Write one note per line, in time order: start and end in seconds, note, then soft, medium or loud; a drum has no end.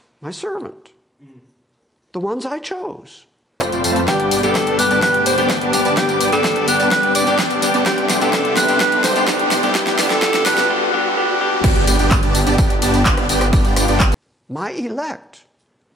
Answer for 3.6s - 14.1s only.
3.60 3.70 F1 loud
3.60 4.05 F3 medium
3.60 4.05 A3 medium
3.60 3.70 A3 medium
3.60 4.04 C4 medium
3.60 4.05 C4 medium
3.60 3.70 C4 medium
3.60 4.06 F4 loud
3.60 3.70 F4 medium
3.60 4.04 A4 medium
3.60 3.70 C5 medium
3.60 3.70 D5 medium
3.60 4.04 F5 medium
3.60 4.06 B5 medium
3.60 kick loud
3.60 closed hi-hat medium
3.60 tambourine soft
3.60 riser medium
3.72 3.82 F1 medium
3.72 3.82 A3 medium
3.72 3.82 C4 medium
3.72 3.82 F4 medium
3.72 3.82 C5 medium
3.72 3.82 D5 medium
3.72 closed hi-hat soft
3.72 tambourine soft
3.84 4.06 F2 medium
3.84 4.01 A3 medium
3.84 4.01 C4 medium
3.84 4.01 F4 medium
3.84 4.01 C5 medium
3.84 4.01 A5 medium
3.84 open hi-hat loud
3.84 tambourine medium
3.96 closed hi-hat soft
3.96 tambourine soft
4.07 4.29 G1 medium
4.07 4.40 G2 medium
4.07 4.40 G3 medium
4.07 4.41 B3 medium
4.07 4.29 B3 medium
4.07 4.29 D4 medium
4.07 4.41 D4 medium
4.07 4.45 G4 medium
4.07 4.29 G4 medium
4.07 4.41 G4 medium
4.07 7.82 B4 medium
4.07 7.82 D5 medium
4.07 4.29 D5 medium
4.07 9.71 G5 medium
4.07 4.29 G5 medium
4.07 7.82 D6 medium
4.07 kick loud
4.07 snare soft
4.07 closed hi-hat medium
4.07 tambourine soft
4.20 closed hi-hat soft
4.31 4.41 G1 loud
4.31 4.41 B3 medium
4.31 4.41 D4 medium
4.31 4.41 G4 medium
4.31 4.41 D5 medium
4.31 4.41 G5 medium
4.31 open hi-hat loud
4.31 tambourine medium
4.43 4.65 G1 loud
4.43 4.76 G2 medium
4.43 4.76 G3 medium
4.43 4.76 B3 medium
4.43 4.64 B3 medium
4.43 4.64 D4 medium
4.43 4.76 D4 medium
4.43 4.64 G4 medium
4.43 4.76 G4 medium
4.43 4.80 A4 medium
4.43 4.64 D5 medium
4.43 4.64 G5 medium
4.43 closed hi-hat soft
4.43 tambourine soft
4.55 kick loud
4.55 snare soft
4.55 closed hi-hat medium
4.55 tambourine soft
4.67 4.88 G1 loud
4.67 4.83 B3 medium
4.67 4.83 D4 medium
4.67 4.83 G4 medium
4.67 4.83 D5 medium
4.67 4.83 A5 medium
4.67 closed hi-hat soft
4.78 5.00 G2 medium
4.78 5.00 G3 medium
4.78 5.01 B3 medium
4.78 5.01 D4 medium
4.78 5.01 G4 medium
4.78 5.02 B4 medium
4.78 open hi-hat loud
4.78 tambourine medium
4.91 5.00 G1 medium
4.91 5.00 B3 medium
4.91 5.00 D4 medium
4.91 5.00 G4 medium
4.91 5.00 D5 medium
4.91 5.00 A5 medium
4.91 closed hi-hat soft
4.91 tambourine soft
5.02 5.24 G1 loud
5.02 5.35 G2 medium
5.02 5.35 G3 medium
5.02 5.35 B3 medium
5.02 5.23 B3 medium
5.02 5.23 D4 medium
5.02 5.35 D4 medium
5.02 5.23 G4 medium
5.02 5.35 G4 medium
5.02 5.24 B4 loud
5.02 5.23 D5 medium
5.02 5.23 G5 medium
5.02 kick loud
5.02 snare medium
5.02 closed hi-hat medium
5.02 tambourine soft
5.14 closed hi-hat soft
5.26 5.36 G1 medium
5.26 5.35 B3 medium
5.26 5.35 D4 medium
5.26 5.35 G4 medium
5.26 5.48 C5 medium
5.26 5.35 D5 medium
5.26 5.35 G5 medium
5.26 open hi-hat loud
5.26 tambourine medium
5.37 5.59 G1 loud
5.37 5.70 G2 medium
5.37 5.70 G3 medium
5.37 5.71 B3 medium
5.37 5.59 B3 medium
5.37 5.59 D4 medium
5.37 5.71 D4 medium
5.37 5.59 G4 medium
5.37 5.71 G4 medium
5.37 5.59 D5 medium
5.37 5.59 G5 medium
5.37 closed hi-hat soft
5.37 tambourine soft
5.50 kick loud
5.50 snare medium
5.50 closed hi-hat medium
5.50 tambourine soft
5.61 5.83 G1 medium
5.61 5.78 B3 medium
5.61 5.78 D4 medium
5.61 5.78 G4 medium
5.61 5.78 D5 medium
5.61 5.78 A5 medium
5.61 closed hi-hat soft
5.72 5.94 G2 medium
5.72 5.95 G3 medium
5.72 5.95 B3 medium
5.72 5.95 D4 medium
5.72 5.96 G4 loud
5.72 open hi-hat loud
5.72 tambourine medium
5.85 5.95 G1 loud
5.85 5.94 B3 medium
5.85 5.94 D4 medium
5.85 5.94 G4 medium
5.85 5.94 D5 medium
5.85 5.94 A5 loud
5.85 closed hi-hat soft
5.85 tambourine soft
5.96 6.18 G1 medium
5.96 6.29 G2 medium
5.96 6.29 G3 medium
5.96 6.30 B3 medium
5.96 6.18 B3 medium
5.96 6.18 D4 medium
5.96 6.30 D4 medium
5.96 6.30 G4 medium
5.96 6.18 G4 medium
5.96 6.30 G4 medium
5.96 6.18 D5 medium
5.96 6.18 G5 loud
5.96 kick loud
5.96 snare medium
5.96 closed hi-hat medium
5.96 tambourine soft
6.09 closed hi-hat soft
6.09 tambourine soft
6.21 6.30 G1 loud
6.21 6.30 B3 medium
6.21 6.30 D4 medium
6.21 6.30 G4 medium
6.21 6.30 D5 medium
6.21 6.30 G5 medium
6.21 open hi-hat loud
6.21 tambourine medium
6.32 6.54 G1 loud
6.32 6.65 G2 medium
6.32 6.65 G3 medium
6.32 6.65 B3 medium
6.32 6.53 B3 medium
6.32 6.53 D4 medium
6.32 6.65 D4 medium
6.32 6.53 G4 medium
6.32 6.65 G4 loud
6.32 6.70 A4 loud
6.32 6.53 D5 medium
6.32 6.53 G5 medium
6.32 closed hi-hat soft
6.32 tambourine soft
6.44 kick loud
6.44 snare medium
6.44 closed hi-hat medium
6.44 tambourine soft
6.56 6.77 G1 medium
6.56 6.72 B3 medium
6.56 6.72 D4 medium
6.56 6.72 G4 medium
6.56 6.72 D5 medium
6.56 6.72 A5 loud
6.56 closed hi-hat soft
6.67 6.89 G2 medium
6.67 6.89 G3 medium
6.67 6.90 B3 medium
6.67 6.90 D4 medium
6.67 6.90 G4 medium
6.67 6.91 B4 loud
6.67 open hi-hat loud
6.67 tambourine medium
6.80 6.89 G1 loud
6.80 6.89 B3 medium
6.80 6.89 D4 medium
6.80 6.89 G4 medium
6.80 6.89 D5 medium
6.80 6.89 A5 medium
6.80 closed hi-hat soft
6.80 tambourine soft
6.91 7.13 G1 loud
6.91 7.24 G2 medium
6.91 7.24 G3 medium
6.91 7.24 B3 medium
6.91 7.24 D4 medium
6.91 7.24 G4 medium
6.91 7.14 B4 loud
6.91 kick loud
6.91 snare medium
6.91 closed hi-hat medium
6.91 tambourine soft
7.03 closed hi-hat soft
7.15 7.25 G1 medium
7.15 7.24 B3 medium
7.15 7.24 D4 medium
7.15 7.24 G4 medium
7.15 7.24 D5 medium
7.15 7.37 D5 loud
7.15 7.24 G5 medium
7.15 open hi-hat loud
7.15 tambourine medium
7.26 7.48 G1 loud
7.26 7.59 G2 medium
7.26 7.59 G3 medium
7.26 7.48 B3 medium
7.26 7.60 B3 medium
7.26 7.48 D4 medium
7.26 7.60 D4 medium
7.26 7.48 G4 medium
7.26 7.60 G4 loud
7.26 7.48 D5 medium
7.26 7.48 G5 medium
7.26 closed hi-hat soft
7.26 tambourine soft
7.39 kick loud
7.39 snare medium
7.39 closed hi-hat medium
7.39 tambourine soft
7.51 7.72 G1 medium
7.51 7.67 B3 medium
7.51 7.67 D4 medium
7.51 7.67 G4 medium
7.51 7.67 D5 medium
7.51 7.67 A5 loud
7.51 closed hi-hat soft
7.51 tambourine soft
7.61 7.84 G2 medium
7.61 7.84 G3 medium
7.61 7.84 B3 medium
7.61 7.85 D4 medium
7.61 7.85 G4 medium
7.61 open hi-hat loud
7.61 tambourine medium
7.74 7.84 G2 medium
7.74 7.83 B3 medium
7.74 7.83 D4 medium
7.74 7.83 G4 medium
7.74 7.83 D5 medium
7.74 7.83 A5 loud
7.74 closed hi-hat soft
7.74 tambourine soft
7.85 8.07 C2 loud
7.85 8.18 G2 medium
7.85 8.18 G3 medium
7.85 8.19 B3 medium
7.85 8.07 B3 medium
7.85 8.07 D4 medium
7.85 8.19 D4 medium
7.85 8.07 G4 medium
7.85 8.23 G4 medium
7.85 8.19 G4 medium
7.85 10.67 A4 medium
7.85 8.07 D5 medium
7.85 10.67 E5 medium
7.85 10.67 C6 medium
7.85 kick loud
7.85 snare medium
7.85 closed hi-hat medium
7.85 tambourine soft
7.98 closed hi-hat soft
8.09 8.19 C2 medium
8.09 8.19 B3 medium
8.09 8.19 D4 medium
8.09 8.19 G4 medium
8.09 8.19 D5 medium
8.09 8.19 G5 medium
8.09 snare medium
8.09 open hi-hat loud
8.09 tambourine medium
8.21 8.31 C2 loud
8.21 8.31 G2 loud
8.21 8.31 G3 medium
8.21 8.31 B3 medium
8.21 8.31 D4 medium
8.21 8.31 G4 medium
8.21 8.32 G4 loud
8.21 8.56 A4 loud
8.21 8.31 D5 medium
8.21 8.31 G5 medium
8.21 closed hi-hat soft
8.21 tambourine soft
8.33 8.54 C2 medium
8.33 8.66 G2 medium
8.33 8.66 G3 medium
8.33 8.66 B3 medium
8.33 8.54 D4 medium
8.33 8.66 D4 medium
8.33 8.66 G4 medium
8.33 8.54 D5 medium
8.33 kick loud
8.33 snare medium
8.33 closed hi-hat medium
8.33 tambourine soft
8.45 closed hi-hat soft
8.57 8.66 C2 loud
8.57 8.66 B3 medium
8.57 8.66 D4 medium
8.57 8.66 G4 medium
8.57 8.79 B4 loud
8.57 8.66 D5 medium
8.57 8.66 G5 medium
8.57 snare medium
8.57 open hi-hat loud
8.57 tambourine medium
8.68 8.78 C2 loud
8.68 8.78 G2 medium
8.68 8.78 G3 medium
8.68 8.79 B3 medium
8.68 8.79 D4 medium
8.68 8.79 G4 medium
8.68 8.79 G4 loud
8.68 8.79 D5 medium
8.68 8.79 G5 medium
8.68 closed hi-hat soft
8.68 tambourine soft
8.80 9.02 C2 loud
8.80 9.13 G2 medium
8.80 9.13 G3 medium
8.80 9.13 B3 medium
8.80 9.01 B3 medium
8.80 9.01 D4 medium
8.80 9.13 D4 medium
8.80 9.01 G4 medium
8.80 9.13 G4 medium
8.80 9.02 B4 loud
8.80 9.01 G5 loud
8.80 kick loud
8.80 snare medium
8.80 closed hi-hat medium
8.80 tambourine medium
8.92 closed hi-hat soft
9.04 9.14 C2 medium
9.04 9.13 B3 medium
9.04 9.13 D4 medium
9.04 9.13 G4 medium
9.04 9.26 C5 loud
9.04 9.13 D5 medium
9.04 9.13 G5 medium
9.04 snare medium
9.04 open hi-hat loud
9.04 tambourine medium
9.15 9.25 C2 loud
9.15 9.26 G2 medium
9.15 9.26 G3 medium
9.15 9.26 B3 medium
9.15 9.26 D4 medium
9.15 9.26 G4 medium
9.15 9.26 G4 loud
9.15 9.26 D5 medium
9.15 9.26 G5 loud
9.15 closed hi-hat soft
9.15 tambourine soft
9.27 9.49 C2 loud
9.27 9.60 G2 medium
9.27 9.60 G3 medium
9.27 9.48 B3 medium
9.27 9.60 B3 medium
9.27 9.48 D4 medium
9.27 9.60 D4 medium
9.27 9.48 G4 medium
9.27 9.61 G4 medium
9.27 9.48 D5 medium
9.27 9.48 G5 loud
9.27 kick loud
9.27 snare medium
9.27 closed hi-hat medium
9.27 tambourine soft
9.39 closed hi-hat soft
9.51 9.61 C2 medium
9.51 9.60 B3 medium
9.51 9.60 D4 medium
9.51 9.60 G4 medium
9.51 9.60 D5 medium
9.51 9.60 G5 medium
9.51 snare medium
9.51 open hi-hat loud
9.51 tambourine medium
9.63 9.73 C2 loud
9.63 9.73 G2 loud
9.63 9.73 G3 medium
9.63 9.73 B3 medium
9.63 9.73 D4 medium
9.63 9.73 G4 medium
9.63 9.73 G4 loud
9.63 9.73 D5 medium
9.63 9.73 G5 medium
9.63 closed hi-hat soft
9.63 tambourine soft
9.74 9.96 C2 loud
9.74 9.96 G2 medium
9.74 9.97 G3 medium
9.74 9.96 B3 medium
9.74 9.97 B3 medium
9.74 10.12 G4 medium
9.74 9.97 G4 medium
9.74 10.68 A5 medium
9.74 kick loud
9.74 snare medium
9.74 closed hi-hat medium
9.74 tambourine soft
9.87 snare medium
9.87 closed hi-hat soft
9.87 tambourine soft
9.98 10.20 C2 loud
9.98 10.20 G2 medium
9.98 10.20 G3 medium
9.98 10.19 B3 loud
9.98 10.20 B3 medium
9.98 10.19 D4 medium
9.98 10.21 D4 medium
9.98 10.19 G4 medium
9.98 10.21 G4 medium
9.98 10.19 D5 medium
9.98 10.19 G5 loud
9.98 snare loud
9.98 open hi-hat loud
9.98 tambourine medium
10.10 10.47 A4 loud
10.10 snare medium
10.10 closed hi-hat soft
10.10 tambourine soft
10.22 10.43 C2 loud
10.22 10.44 G2 medium
10.22 10.44 G3 medium
10.22 10.44 B3 medium
10.22 10.43 D4 medium
10.22 10.44 D4 medium
10.22 10.43 G4 medium
10.22 10.44 G4 medium
10.22 10.43 D5 medium
10.22 10.43 G5 loud
10.22 kick loud
10.22 snare loud
10.22 closed hi-hat medium
10.22 tambourine soft
10.34 snare medium
10.34 closed hi-hat soft
10.34 tambourine soft
10.45 10.67 C2 loud
10.45 10.67 G2 medium
10.45 10.67 G3 medium
10.45 10.66 B3 medium
10.45 10.68 B3 medium
10.45 10.66 D4 medium
10.45 10.68 D4 medium
10.45 10.67 G4 medium
10.45 10.68 G4 medium
10.45 10.69 B4 loud
10.45 10.67 D5 medium
10.45 10.66 G5 loud
10.45 snare loud
10.45 open hi-hat loud
10.45 tambourine medium
10.58 snare medium
10.58 closed hi-hat soft
10.58 tambourine soft
10.69 10.91 G2 medium
10.69 10.91 G3 medium
10.69 10.91 B3 medium
10.69 10.91 D4 medium
10.69 10.91 G4 medium
10.93 11.15 G2 medium
10.93 11.15 G3 medium
10.93 11.15 B3 medium
10.93 11.15 D4 medium
10.93 11.15 G4 medium
11.16 11.38 G2 medium
11.16 11.38 G3 medium
11.16 11.38 B3 medium
11.16 11.39 D4 medium
11.16 11.39 G4 medium
11.40 11.62 G2 medium
11.40 11.62 G3 medium
11.40 11.62 B3 medium
11.40 11.62 D4 medium
11.40 11.62 G4 medium
11.64 11.85 G1 medium
11.64 11.85 B3 medium
11.64 14.14 B3 medium
11.64 11.85 D4 medium
11.64 14.14 D4 medium
11.64 11.85 G4 medium
11.64 13.51 G4 medium
11.64 11.85 D5 medium
11.64 11.85 G5 loud
11.64 kick loud
11.64 closed hi-hat medium
11.64 crash loud
11.64 tambourine soft
11.64 impact medium
11.76 closed hi-hat soft
11.87 11.97 G1 loud
11.87 11.96 B3 medium
11.87 11.96 D4 medium
11.87 11.96 G4 medium
11.87 11.96 D5 medium
11.87 11.96 G5 medium
11.87 open hi-hat loud
11.87 tambourine medium
11.99 12.21 G1 loud
11.99 12.20 B3 medium
11.99 12.20 D4 medium
11.99 12.20 G4 medium
11.99 12.20 D5 medium
11.99 12.20 G5 medium
11.99 closed hi-hat soft
11.99 tambourine soft
12.11 kick loud
12.11 clap loud
12.11 closed hi-hat medium
12.11 tambourine soft
12.23 12.44 G1 loud
12.23 12.39 B3 medium
12.23 12.39 D4 medium
12.23 12.39 G4 medium
12.23 12.39 D5 medium
12.23 12.39 A5 loud
12.23 closed hi-hat soft
12.35 open hi-hat loud
12.35 tambourine medium
12.47 12.56 G1 loud
12.47 12.56 B3 loud
12.47 12.56 D4 medium
12.47 12.56 G4 medium
12.47 12.56 D5 medium
12.47 12.56 A5 loud
12.47 closed hi-hat soft
12.47 tambourine soft
12.58 12.80 G1 loud
12.58 12.75 B3 medium
12.58 12.75 G4 medium
12.58 12.75 G5 medium
12.58 kick loud
12.58 closed hi-hat medium
12.58 tambourine soft
12.70 closed hi-hat soft
12.82 13.03 G1 loud
12.82 13.02 B3 medium
12.82 13.02 D4 medium
12.82 13.02 G4 medium
12.82 13.02 D5 medium
12.82 13.02 A5 medium
12.82 open hi-hat loud
12.82 tambourine medium
12.94 closed hi-hat soft
12.94 tambourine soft
13.06 13.15 G1 loud
13.06 13.15 B3 medium
13.06 13.15 D4 medium
13.06 13.15 D5 medium
13.06 13.15 F5 medium
13.06 kick loud
13.06 clap loud
13.06 closed hi-hat medium
13.06 tambourine soft
13.17 13.27 G1 medium
13.17 13.26 B3 medium
13.17 13.26 D4 medium
13.17 13.26 G4 medium
13.17 13.26 D5 medium
13.17 13.26 F5 medium
13.17 cross-stick medium
13.17 closed hi-hat soft
13.29 13.51 G1 loud
13.29 13.45 B3 medium
13.29 13.45 D4 medium
13.29 13.45 G4 medium
13.29 13.45 D5 medium
13.29 13.45 G5 medium
13.29 open hi-hat loud
13.29 tambourine medium
13.41 cross-stick medium
13.41 closed hi-hat soft
13.41 tambourine soft
13.53 13.74 G1 medium
13.53 13.74 B3 medium
13.53 13.74 D4 medium
13.53 14.14 F4 medium
13.53 13.74 G4 medium
13.53 13.74 D5 medium
13.53 13.74 G5 loud
13.53 kick loud
13.53 closed hi-hat medium
13.53 tambourine soft
13.65 closed hi-hat soft
13.65 tambourine soft
13.76 13.86 G1 loud
13.76 13.86 B3 medium
13.76 13.86 D4 medium
13.76 13.86 G4 medium
13.76 13.86 D5 medium
13.76 13.86 G5 medium
13.76 cross-stick medium
13.76 open hi-hat loud
13.76 tambourine medium
13.88 14.10 G1 loud
13.88 14.09 B3 medium
13.88 14.09 D4 medium
13.88 14.09 G4 medium
13.88 14.09 D5 medium
13.88 14.09 G5 medium
13.88 closed hi-hat soft
13.88 tambourine soft
14.00 kick loud
14.00 clap loud
14.00 closed hi-hat medium
14.00 tambourine soft